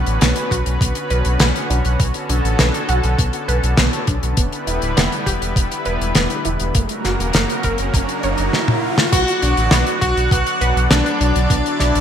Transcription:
Already playing: analog synth pad D3 B3 C#4 F#4 B4
0.06 analog synth bass A1, closed hi-hat
0.21 analog synth bass B1, synth arpeggio sound B3, snare, closed hi-hat
0.36 closed hi-hat
0.51 analog synth bass B1, synth arpeggio sound F#4, kick, closed hi-hat
0.66 analog synth bass B1, closed hi-hat
0.81 analog synth bass B1, synth arpeggio sound B3, kick, closed hi-hat
0.95 closed hi-hat
1.10 analog synth bass B1, synth arpeggio sound B4, closed hi-hat
1.25 analog synth bass B1, closed hi-hat
1.40 analog synth bass B1, synth arpeggio sound B3, snare, closed hi-hat
1.56 closed hi-hat
1.70 analog synth bass B1, synth arpeggio sound D4, closed hi-hat
1.85 analog synth bass B1, closed hi-hat
2.00 analog synth bass B1, synth arpeggio sound B3, analog synth pad A4, kick, closed hi-hat
2.14 closed hi-hat
2.29 analog synth bass B1, synth arpeggio sound D4, closed hi-hat
2.44 analog synth bass A1, closed hi-hat
2.59 analog synth bass B1, synth arpeggio sound B3, snare, closed hi-hat
2.74 closed hi-hat
2.89 analog synth bass B1, synth arpeggio sound F#4, closed hi-hat
3.03 analog synth bass B1, closed hi-hat
3.19 analog synth bass B1, synth arpeggio sound B3, kick, closed hi-hat
3.33 closed hi-hat
3.48 analog synth bass B1, synth arpeggio sound B4, closed hi-hat
3.63 analog synth bass B1, closed hi-hat
3.77 analog synth bass B1, synth arpeggio sound B3, snare, closed hi-hat
3.93 closed hi-hat
4.07 analog synth bass B1, synth arpeggio sound D4, kick, closed hi-hat
4.23 analog synth bass B1, closed hi-hat
4.37 analog synth bass E1, analog synth pad G3 B3 E4 B4, synth arpeggio sound B3, kick, closed hi-hat, riser
4.53 closed hi-hat
4.67 analog synth bass E1, synth arpeggio sound E4, closed hi-hat
4.82 analog synth bass D1, closed hi-hat
4.97 analog synth bass E1, synth arpeggio sound B3, snare, closed hi-hat
5.12 closed hi-hat
5.26 analog synth bass E1, synth arpeggio sound G4, kick, closed hi-hat
5.41 analog synth bass E1, closed hi-hat
5.56 analog synth bass E1, synth arpeggio sound B3, kick, closed hi-hat
5.72 closed hi-hat
5.85 analog synth bass E1, synth arpeggio sound B4, closed hi-hat
6.01 analog synth bass E1, closed hi-hat
6.15 analog synth bass E1, synth arpeggio sound B3, snare, closed hi-hat
6.30 closed hi-hat
6.45 analog synth bass E1, synth arpeggio sound E4, closed hi-hat
6.60 analog synth bass E1, closed hi-hat
6.75 analog synth bass F#1, analog synth pad C#3 F#3 A#3 F#4 A#4, synth arpeggio sound A#3, kick, closed hi-hat
6.89 closed hi-hat
7.04 analog synth bass F#1, synth arpeggio sound F#4, snare, closed hi-hat
7.19 analog synth bass E1, closed hi-hat
7.33 analog synth bass F#1, synth arpeggio sound A#3, snare, closed hi-hat
7.50 closed hi-hat
7.63 analog synth bass F#1, synth arpeggio sound A#4, kick, closed hi-hat
7.78 analog synth bass F#1, closed hi-hat
7.94 analog synth bass F#1, synth arpeggio sound A#3, kick, closed hi-hat
8.09 closed hi-hat
8.23 analog synth bass F#1, synth arpeggio sound C#5, closed hi-hat
8.38 analog synth bass F#1, closed hi-hat
8.53 snare
8.68 high tom
8.98 snare
9.12 analog synth bass B1, analog synth pad D3 F#3 B3 F#4 D5, synth arpeggio sound B3, electric grand piano F#4, string machine F#5, kick, closed hi-hat, crash
9.28 closed hi-hat
9.42 analog synth bass B1, synth arpeggio sound D4, closed hi-hat
9.57 analog synth bass A1, closed hi-hat
9.71 analog synth bass B1, synth arpeggio sound B3, snare, closed hi-hat
9.87 closed hi-hat
10.01 analog synth bass B1, electric grand piano F#4, synth arpeggio sound F#4, string machine F#5, kick, closed hi-hat
10.17 analog synth bass B1, closed hi-hat
10.31 analog synth bass B1, synth arpeggio sound B3, kick, closed hi-hat
10.47 closed hi-hat
10.61 analog synth bass B1, synth arpeggio sound B4, closed hi-hat
10.76 analog synth bass B1, closed hi-hat
10.90 analog synth bass B1, synth arpeggio sound B3, electric grand piano D4, string machine D5, snare, closed hi-hat
11.06 closed hi-hat
11.21 analog synth bass B1, synth arpeggio sound D4, closed hi-hat
11.36 analog synth bass B1, closed hi-hat
11.50 analog synth bass B1, synth arpeggio sound B3, analog synth pad E4, kick, closed hi-hat
11.66 closed hi-hat
11.80 analog synth bass B1, synth arpeggio sound D4, snare, closed hi-hat
11.95 analog synth bass A1, closed hi-hat

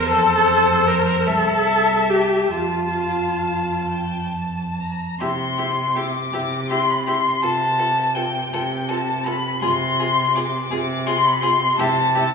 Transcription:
0.09 cello F2, viola A4, violin C5 A5
0.88 viola A#4, violin A#5
1.27 cello C2, viola A4, violin E5 A5
2.10 viola G4, violin G5
2.53 cello F2, viola F4, violin F5 A5
3.88 violin G5
4.35 violin A5
4.80 violin A#5
5.20 cello C3, viola E4, violin G4 C6
5.58 viola E4, violin G4
5.95 viola E4, violin G4 D6
6.33 cello C3, viola E4, violin G4
6.70 viola E4, violin G4 C6
6.90 violin B5
7.07 viola E4, violin G4 C6
7.43 cello C3, viola F4, violin A4 A5
7.79 viola F4, violin A4
8.15 viola F4, violin A4 G5
8.52 cello C3, viola F4, violin A4 G5
8.89 viola F4, violin A4 A5
9.25 viola F4, violin A4 B5
9.62 cello C3, viola F4, violin G#4 C6
9.99 viola F4, violin G#4
10.35 viola F4, violin G#4 D6
10.71 cello C3, viola F4, violin G#4
11.06 viola F4, violin G#4 C6
11.25 violin B5
11.42 viola F4, violin G#4 C6
11.78 cello C3, viola E4, violin G4 A5
12.15 viola E4, violin G4

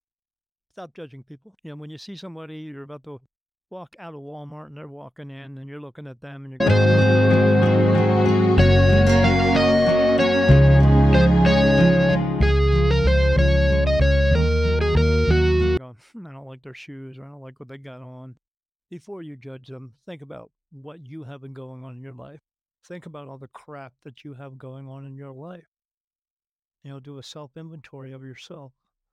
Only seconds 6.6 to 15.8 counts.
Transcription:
Already playing: steel-string acoustic guitar G#3 C4, string section G#3
6.66 fingered electric bass G#1, clean electric guitar G#2 D#3 F#3 G#3 C4 G#4, string section D#3 F#3 F#4
6.70 electric slide guitar C5
6.97 clean electric guitar F#3 G#3 C4 G#4
7.29 clean electric guitar F#3 G#3 C4 G#4
7.62 clean electric guitar G#2 D#3 F#3 G#3 C4 G#4
7.93 clean electric guitar F#3 G#3 C4 G#4
8.25 clean electric guitar F#3 G#3 C4 G#4
8.57 fingered electric bass F#1, clean electric guitar F#2 C#3 F#3 A#3 C#4 F#4, string section A#3 C#4, electric slide guitar C#5
8.89 clean electric guitar F#3 A#3 C#4 F#4, steel-string acoustic guitar G#3
9.06 steel-string acoustic guitar A#3
9.22 clean electric guitar F#3 A#3 C#4 F#4, electric slide guitar F5
9.54 clean electric guitar F#2 C#3 F#3 A#3 C#4 F#4, electric slide guitar D#5
9.86 clean electric guitar F#3 A#3 C#4 F#4
10.18 clean electric guitar F#3 A#3 C#4 F#4, electric slide guitar C#5
10.49 fingered electric bass C#2, clean electric guitar C#3 F3 G#3 D#4 F4, string section F3 G#3 D#4 G#4
10.81 clean electric guitar G#3 D#4 F4
11.13 clean electric guitar F3 G#3 D#4 F4, electric slide guitar C5
11.45 clean electric guitar C#3 F3 G#3 D#4 F4, electric slide guitar C#5
11.77 clean electric guitar F3 G#3 D#4 F4
12.09 clean electric guitar G#3 D#4 F4
12.40 fingered electric bass C#2, steel-string acoustic guitar C#3, electric slide guitar G#4
12.72 steel-string acoustic guitar F3
12.91 electric slide guitar A#4
13.04 fingered electric bass C#2, steel-string acoustic guitar G#3, electric slide guitar C5
13.36 fingered electric bass C#2, steel-string acoustic guitar F3, electric slide guitar C#5
13.69 steel-string acoustic guitar G#3
13.87 electric slide guitar D#5
13.99 fingered electric bass C#2, steel-string acoustic guitar C#4, electric slide guitar C#5
14.31 fingered electric bass D#2, steel-string acoustic guitar D#3, electric slide guitar A#4
14.65 steel-string acoustic guitar F#3
14.81 electric slide guitar G#4
14.95 fingered electric bass D#2, steel-string acoustic guitar A#3, electric slide guitar A#4
15.27 fingered electric bass D#2, steel-string acoustic guitar F#3, electric slide guitar F#4
15.60 steel-string acoustic guitar A#3

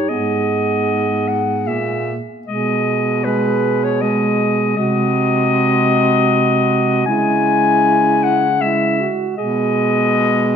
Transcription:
Already playing: clarinet D#4 C#5, alto saxophone G4
0.09 baritone saxophone G#2, clarinet B3 D#5, alto saxophone G#4
1.28 clarinet F#5
1.67 baritone saxophone A#2, clarinet A#3 E5
2.47 baritone saxophone B2, clarinet G#3 D#5, alto saxophone G#4
3.24 clarinet G#3 B4, alto saxophone G#4
3.84 clarinet C#5
4.02 clarinet G#3 D#5, alto saxophone G#4
4.76 baritone saxophone C3, clarinet G#3 D#5, alto saxophone F#4
7.06 baritone saxophone C#3, clarinet G#3 G#5, alto saxophone E4
8.23 clarinet F#5
8.60 clarinet G#3 E5, alto saxophone E4
9.00 alto saxophone F#4
9.37 baritone saxophone B2, clarinet G#3 D#5, alto saxophone G#4

